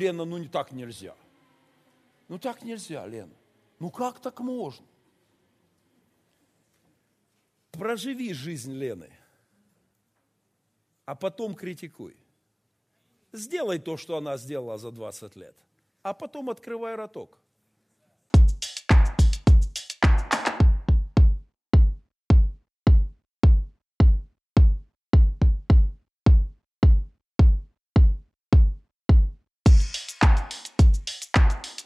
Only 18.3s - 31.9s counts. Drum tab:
CC |----------------|----------------|----------------|----------------|
HH |x-oxx-oxx-oxx-ox|----------------|----------------|----------------|
SH |xxxxxxxxxxxxxxxx|----------------|----------------|----------------|
CP |----x-------x-xx|----------------|----------------|----------------|
BD |o---o-o-o---o---|o-o-o---o---o---|o---o---o---o---|o-o-o---o---o---|

CC |----------------|x---------------|
HH |----------------|xxoxxxoxx-oxxxox|
SH |----------------|xx-xxx-xxx-xxx-x|
CP |----------------|----x-------x---|
BD |o---o---o---o---|o---o---o---o---|